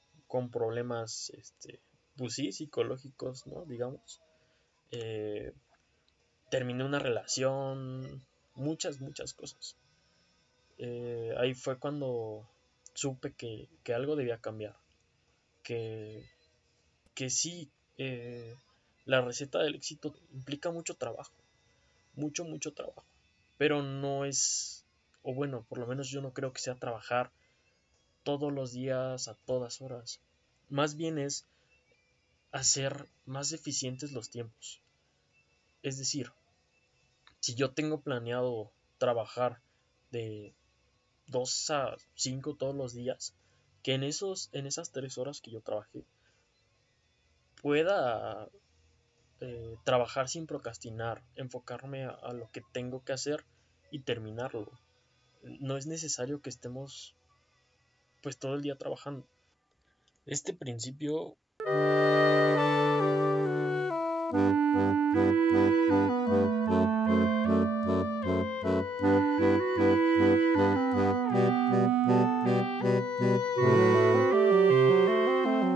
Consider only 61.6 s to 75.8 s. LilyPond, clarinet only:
\new Staff \with { instrumentName = "Clarinet" } { \time 3/4 \key g \major \tempo 4 = 78 b'2~ b'8 r8 | d'4 e'4 d'16 b16 a8~ | a2~ a8 r8 | d'8 e'16 fis'16 e'4 d'16 c'16 b8~ |
b2~ b8 r8 | fis'4 g'4 fis'8 c'8 | }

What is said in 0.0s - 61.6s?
con problemas, este, pues sí, psicológicos. Digamos. Eh, terminé una relación, muchas, muchas cosas. Eh, ahí fue cuando supe que, que algo debía cambiar que, que sí, eh, la receta del éxito implica mucho trabajo, mucho, mucho trabajo, pero no es, o bueno, por lo menos yo no creo que sea trabajar todos los días, a todas horas, más bien es hacer más eficientes los tiempos. Es decir, si yo tengo planeado trabajar de 2 a 5 todos los días, que en, esos, en esas tres horas que yo trabajé pueda eh, trabajar sin procrastinar, enfocarme a, lo que tengo que hacer y terminarlo. No es necesario que estemos pues todo el día trabajando. Este principio